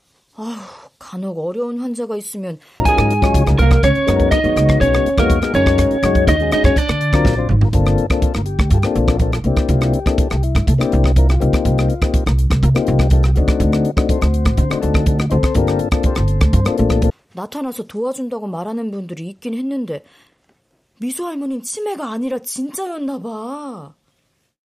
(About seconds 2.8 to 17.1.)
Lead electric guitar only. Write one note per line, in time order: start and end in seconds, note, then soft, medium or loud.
2.85 3.61 G#5 loud
3.59 3.82 A#4 medium
3.84 4.31 C#5 medium
4.31 4.81 D#5 medium
4.81 5.18 C#5 medium
5.19 5.52 A#4 medium
5.55 6.24 C#5 medium
6.29 6.51 D#5 medium
6.53 6.65 D#5 medium
6.65 6.78 C#5 medium
6.78 7.50 D5 medium